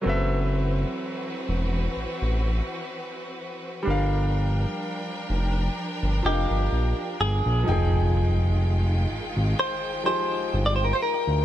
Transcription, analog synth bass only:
X:1
M:4/4
L:1/16
Q:"Swing 16ths" 1/4=63
K:Fdor
V:1 name="Analog synth bass" clef=bass
^F,,,4 z2 =E,,,2 =A,,, A,,,2 z4 z | G,,,4 z2 F,,,2 z G,,, F,,, G,,, B,,, z G,,, B,,, | F,,,6 A,,, A,,, z4 G,,,2 z D,, |]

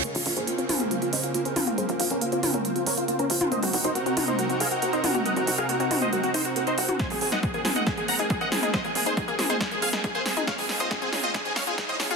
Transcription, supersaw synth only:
X:1
M:4/4
L:1/16
Q:1/4=138
K:Bbm
V:1 name="Supersaw synth"
B F F [Ac] F F F [Ac] F F [ce] F F [Ac] F F | [Ac] F F [DB] F F F [DB] F F [Bd] F F [DB] F F | [ce] G G [Ec] G G G [Ec] G G [Af] G G [Ec] G G | [eg] G G [Af] G G G [ce] G G [Ec] G G [Ec] G G |
[ca] A A [eg] A A A [eg] A A [gb] A A [eg] A A | [ce] A A [Ac] A A A [Ac] z A [Af] A A [Ac] A A | [df] A A [ce] A A A [ce] A A [df] A z [ce] A A |]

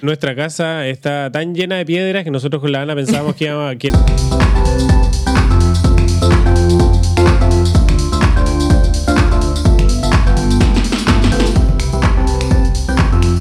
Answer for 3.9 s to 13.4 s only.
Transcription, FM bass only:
X:1
M:4/4
L:1/16
Q:"Swing 16ths" 1/4=126
K:C
V:1 name="FM bass" clef=bass
C,,3 C,,2 C,,3 C,,3 C,,2 F,,3 | F,,3 F,,2 F,,3 F,,3 F,,2 F,,3 | D,,3 D,,2 D,,3 D,,3 D,,2 D,,3 | G,,,3 G,,,2 G,,,3 G,,, z3 G,,2 G,,,2 |
C,,3 C,,2 C,,3 C,,3 C,,2 F,,3 |]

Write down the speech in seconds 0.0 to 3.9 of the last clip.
Nuestra casa está tan llena de piedras que nosotros con la Ana pensábamos que, que